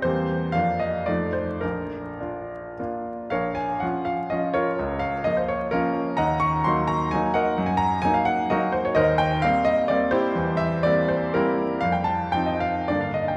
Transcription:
<<
  \new Staff \with { instrumentName = "Grand piano" } { \time 3/4 \key bes \major \tempo 4 = 124 c''4 f''8 ees''8 d''8 c''8 | bes'2 r4 | \key bes \minor <bes' des'' f''>8 aes''8 ges''8 f''8 ees''8 <f' bes' des''>8~ | <f' bes' des''>8 f''8 ees''16 c''16 des''8 <des' f' bes'>4 |
<ees'' ges'' bes''>8 des'''8 c'''8 bes''8 aes''8 <bes' ees'' ges''>8~ | <bes' ees'' ges''>16 aes''16 bes''8 aes''16 f''16 ges''8 <ges' bes' ees''>8 c''16 des''16 | \key c \dorian <bes' c'' ees''>8 g''8 f''8 ees''8 d''8 <e' g' c''>8~ | <e' g' c''>8 e''8 d''8 c''8 <e' g' bes'>4 |
f''16 g''16 a''8 g''16 ees''16 f''8 d''16 f''16 ees''16 g''16 | }
  \new Staff \with { instrumentName = "Grand piano" } { \time 3/4 \key bes \major <e, bes c' g'>4 <f, bes d' f'>4 <f, a ees' f'>4 | bes,,4 <d' f'>4 <bes d' f'>4 | \key bes \minor bes,,4 <f des' f'>4 <f des' f'>4 | des,4 <f bes f'>4 <f bes>4 |
ees,4 <ges bes ees'>4 <ges bes ees'>4 | ges,4 <ges bes ees'>4 <ges bes ees'>4 | \key c \dorian ees,4 <g bes c'>4 <g bes c'>4 | e,4 <g bes c'>4 <g bes c'>4 |
f,4 <f c' ees'>4 <g, d bes d'>4 | }
>>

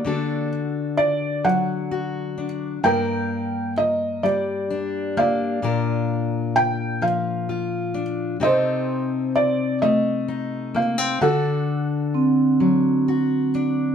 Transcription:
<<
  \new Staff \with { instrumentName = "Felt piano" } { \time 6/8 \key d \phrygian \tempo 4. = 43 << { d''8 r8 d''8 fis''4 r8 | g''4 ees''8 d''4 f''8~ | f''4 g''8 f''4 r8 | ees''4 d''8 ees''4 f''8 |
fis''2~ fis''8 r8 | } \\ { fis'4 r2 | bes'4. r4 d''8~ | d''4 r2 | c''4. r4. |
a'2~ a'8 r8 | } >> }
  \new Staff \with { instrumentName = "Steel-string acoustic guitar" } { \time 6/8 \key d \phrygian << { <d' fis' a'>2 fis'8 d'8 | <bes bes'>2 d'8 bes8 | <d' f' bes'>2 f'8 d'8 | <c' ees' a'>2 ees'8 bes16 c'16 |
<d' fis' a'>2 fis'8 d'8 | } \\ { d4. fis4. | g,4. g4. | bes,4. f4. | c4. a4. |
d4. fis4. | } >> }
  \new Staff \with { instrumentName = "Vibraphone" } { \time 6/8 \key d \phrygian bes8 r2 r8 | r2. | r2. | r2. |
r4 c'2 | }
>>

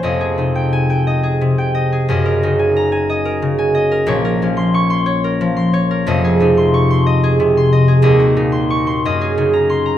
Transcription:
<<
  \new Staff \with { instrumentName = "Harp" } { \time 6/8 \key f \phrygian \tempo 4. = 60 << { r4 aes''8 r4. | r4 bes''8 r4. | r4 des'''8 r4. | r4 des'''8 r4. |
r4 des'''8 r4 c'''8 | } \\ { <f c'' ees'' aes''>16 aes'16 c16 g''8 g''16 ees''16 aes'16 c16 g''16 ees''16 aes'16 | ees''16 bes'16 des16 aes''8 aes''16 ees''16 bes'16 des16 aes''16 ees''16 bes'16 | des''16 bes'16 f16 c'''8 c'''16 des''16 bes'16 f16 c'''16 des''16 bes'16 | ees''16 aes'16 c16 c'''8 c'''16 ees''16 aes'16 c16 c'''16 ees''16 aes'16 |
ees''16 ges'16 bes,16 c'''8 c'''16 ees''16 aes'16 des16 bes''8 bes''16 | } >> }
  \new Staff \with { instrumentName = "Harp" } { \clef bass \time 6/8 \key f \phrygian <f,, f,>8 ees'2~ ees'8 | <ges,, ges,>8 ees'2~ ees'8 | <bes,, bes,>8 des'2~ des'8 | <f,, f,>8 ees'2~ ees'8 |
<ees,, ees,>8 ees'4 ges,8 ees'4 | }
>>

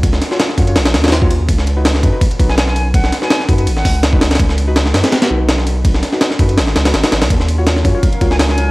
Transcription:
<<
  \new Staff \with { instrumentName = "Flute" } { \time 4/4 \key des \mixolydian \tempo 4 = 165 r1 | r2 r8. aes''16 aes''16 aes''8 r16 | ges''8 r16 aes''8 r4 ges''8. r4 | r1 |
r1 | r2 r8. aes''16 aes''16 aes''8 r16 | }
  \new Staff \with { instrumentName = "Synth stab" } { \time 4/4 \key des \mixolydian <f' ges' des''>8. <f' ges' des''>8 r16 <f' ges' des''>16 <f' ges' des''>16 r8. <f' ges' des''>16 r16 <f' ges' des''>16 r8 | r8. <ees' ges' ces''>8. <ees' ges' ces''>16 <ees' ges' ces''>16 r8 <ees' ges' ces''>4.~ | <ees' ges' ces''>8. <ees' ges' ces''>8 r16 <ees' ges' ces''>16 <ees' ges' ces''>16 r4 r16 <ees' ges' ces''>8 r16 | r8. <ees' ges' ces''>8. <ees' ges' ces''>16 <ees' ges' ces''>16 r8 <ees' ges' ces''>4.~ |
<ees' ges' ces''>8. <ees' ges' ces''>8 r16 <ees' ges' ces''>16 <ees' ges' ces''>16 r8. <ees' ges' ces''>16 r16 <ees' ges' ces''>16 r8 | r8. <f' ges' des''>8. <f' ges' des''>16 <f' ges' des''>16 r8 <f' ges' des''>4. | }
  \new Staff \with { instrumentName = "Ambient pad" } { \time 4/4 \key des \mixolydian r1 | r1 | r1 | r1 |
r1 | <ges des' ees' bes' f''>2.~ <ges des' ees' bes' f''>8 r8 | }
  \new Staff \with { instrumentName = "Sub bass" } { \clef bass \time 4/4 \key des \mixolydian des,8 r4 ges,8 bes,,8 ees,4~ ees,16 ees,16 | des,4. ges,16 r8. ces,4.~ | ces,8 r4 ges,8 aes,,8 des,4 des,8 | des,4. ges,16 r8. ces,4.~ |
ces,8 r4 ges,8 aes,,8 des,8 aes,,16 r16 aes,,16 des,16 | ees,4. ges,16 r8. des,4. | }
  \new DrumStaff \with { instrumentName = "Drums" } \drummode { \time 4/4 <bd cymr>16 sn16 <cymr sn>16 sn16 <cymr sn>16 sn16 <bd cymr>16 cymr16 <cymr sn>16 <cymr sn>16 <cymr sn>16 <cymr sn>32 <cymr sn>32 <cymr sn>16 bd16 cymr8 | <bd cymr>16 sn16 cymr8 <cymr sn>16 sn16 <bd cymr>8 <bd cymr>16 cymr16 <bd cymr>16 sn16 <cymr sn>16 sn16 cymr8 | <bd cymr>16 sn16 <cymr sn>16 sn16 <cymr sn>16 sn16 <bd cymr>16 cymr16 cymr16 sn16 <hho bd>8 <cymr sn>16 bd16 <cymr sn>16 <cymr sn>32 <cymr sn>32 | <bd cymr>16 sn16 cymr8 <cymr sn>16 sn16 <cymr sn>16 <cymr sn>16 <cymr sn>16 <cymr sn>8. <cymr sn>16 sn16 cymr8 |
<bd cymr>16 sn16 <cymr sn>16 sn16 <cymr sn>16 sn16 <bd cymr>16 cymr16 <cymr sn>16 sn16 <cymr sn>16 <cymr sn>16 <cymr sn>16 <cymr sn>16 <cymr sn>16 <cymr sn>16 | <bd cymr>16 sn16 cymr8 <cymr sn>16 sn16 <bd cymr>8 <bd cymr>16 cymr16 <bd cymr>16 sn16 <cymr sn>16 sn16 cymr8 | }
>>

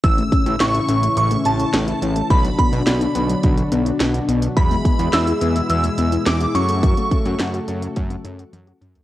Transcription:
<<
  \new Staff \with { instrumentName = "Synth bell" } { \time 4/4 \key a \major \tempo 4 = 106 e'''4 cis'''4 cis'''8 a''4. | b''8 b''4. r2 | b''4 e'''4 e'''4 d'''8 cis'''8~ | cis'''4 r2. | }
  \new Staff \with { instrumentName = "Synth pluck" } { \time 4/4 \key a \major e16 a16 cis'16 e'16 e''16 e'16 cis'16 a16 e16 a16 cis'16 e'16 r16 e'16 cis'16 a16 | d16 fis16 b16 d'16 d''16 d'16 b16 fis16 d16 fis16 b16 d'16 r16 d'16 b16 fis16 | e16 gis16 b16 e'16 e''16 e'16 b16 gis16 e16 gis16 b16 e'16 r16 e'16 cis'16 a16 | fis16 a16 cis'16 fis'16 fis''16 fis'16 cis'16 a16 fis16 a16 cis'16 fis'16 r16 fis'16 cis'16 a16 | }
  \new Staff \with { instrumentName = "Analog synth pad" } { \clef bass \time 4/4 \key a \major << { <cis e cis' e'>1 | <d fis d' fis'>1 | <e gis e' gis'>2.~ <e gis e' gis'>8 <fis a fis' a'>8~ | <fis a fis' a'>1 | } \\ { a,1 | b,1~ | b,2.~ b,8 cis8~ | cis1 | } >> }
  \new Staff \with { instrumentName = "Analog synth bass" } { \clef bass \time 4/4 \key a \major a,,8 r16 a,,16 a,,8 a,,8 a,,8 a,,8 a,,8 a,,8 | b,,8 r16 b,,16 b,,8 b,,8 b,,8 b,,8 b,,8 b,,8 | e,8 r16 e,16 e,8 e,8 e,8 e,8 e,8 fis,8~ | fis,8 r16 fis,16 fis,8 fis,8 fis,8 fis,8 fis,8 fis,8 | }
  \new DrumStaff \with { instrumentName = "Drums" } \drummode { \time 4/4 <hh bd>16 hh16 <hh bd>16 hh16 <hh sn>16 hh16 hh16 hh16 hh16 hh16 hh16 hh16 <hh sn>16 hh16 hh16 hh16 | <hh bd>16 hh16 <hh bd>16 hh16 <hh sn>16 hh16 hh16 hh16 <hh bd>16 hh16 hh16 hh16 <hh sn>16 hh16 hh16 hh16 | <hh bd>16 hh16 <hh bd>16 hh16 <hh sn>16 hh16 hh16 hh16 hh16 hh16 hh16 hh16 <hh sn>16 hh16 hh16 hh16 | <hh bd>16 hh16 <hh bd>16 hh16 <hh sn>16 hh16 hh16 hh16 <hh bd>16 hh16 hh16 hh16 <hh tommh>16 hh16 <hh toml>16 <hh tomfh>16 | }
>>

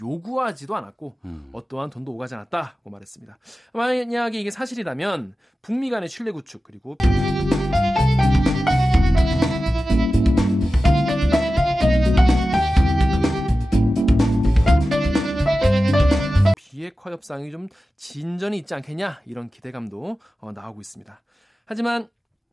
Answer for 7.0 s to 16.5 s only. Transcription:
<<
  \new Staff \with { instrumentName = "Grand piano" } { \time 4/4 \key a \phrygian \tempo 4 = 125 g''4. f''8 a''8 g''4 fis''8~ | fis''8 e''2 r4. | f''8 d''8 e''8 f''8 dis''8. fis''8. g''8~ | g''4. r2 r8 |
f''8 d''8~ \tuplet 3/2 { d''4 e''8 c''4 d''8~ } d''8. e''16 | }
  \new Staff \with { instrumentName = "Overdriven electric guitar" } { \time 4/4 \key a \phrygian g'4. f'8 a'8 g'4 fis'8~ | fis'8 e'2 r4. | f'8 d'8 e'8 f'8 dis'8. fis'8. g'8~ | g'4. r2 r8 |
f'8 d'8~ \tuplet 3/2 { d'4 e'8 c'4 d'8~ } d'8. e'16 | }
  \new Staff \with { instrumentName = "Tine electric piano" } { \time 4/4 \key a \phrygian r1 | r1 | r1 | r2 r8 e''8 a''4 |
r1 | }
  \new Staff \with { instrumentName = "Tine electric piano" } { \time 4/4 \key a \phrygian <d g c' f'>4. r4 <d g c' d'>4 r8 | <d g c' e'>4. r8 <g bes cis' e'>8 <g bes cis' e'>4 r8 | <d g c' e'>4. r8 <fis a c' dis'>8 <fis a c' fis'>4 r8 | <d g c' e'>4. r8 <g bes cis' e'>8 <g bes cis' e'>4 r8 |
<d g c' e'>4. r4 <d g c' d'>4 r8 | }
  \new Staff \with { instrumentName = "Upright bass" } { \clef bass \time 4/4 \key a \phrygian g,,16 r8 g,,8. g,16 r16 c,8. g,,8 r16 c,8 | e,,8 r16 e,,8 r16 bes,,16 r16 a,,16 r16 a,8 g,8 e,8 | d,16 r8 d,8. d16 r16 b,,8. b,,8 r16 dis,8 | e,8 r16 e,8 r16 bes,,16 r16 a,,16 r8 a,,8. a,,8 |
d,16 r8 d,8. d16 r16 g,8. d,8 r16 g,8 | }
  \new DrumStaff \with { instrumentName = "Drums" } \drummode { \time 4/4 <hh bd>16 <hh sn>16 hh16 hh16 <hh sn>16 hh16 hh8 hh16 hh16 hh16 <hh bd>16 <hh sn>16 hh16 <hho sn>8 | <hh bd>16 hh16 <hh bd>16 <hh sn>16 <hh sn>16 hh16 hh16 hh16 hh8 hh16 <hh bd>16 <hh sn>16 hh16 hho16 bd16 | <hh bd>16 hh16 hh16 hh16 <hh sn>16 hh16 hh8 hh16 hh16 hh16 <hh bd>16 <hh sn>16 hh16 <hho sn>8 | <hh bd>16 hh16 <hh bd>16 hh16 <hh sn>16 hh16 hh16 hh16 hh8 hh16 <hh bd>16 <hh sn>16 hh16 hho16 bd16 |
<hh bd>16 <hh sn>16 hh16 hh16 <hh sn>16 hh16 hh8 hh16 hh16 hh16 <hh bd>16 <hh sn>16 hh16 hho8 | }
>>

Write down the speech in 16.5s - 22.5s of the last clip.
비핵화 협상이 좀 진전이 있지 않겠냐 이런 기대감도 어, 나오고 있습니다. 하지만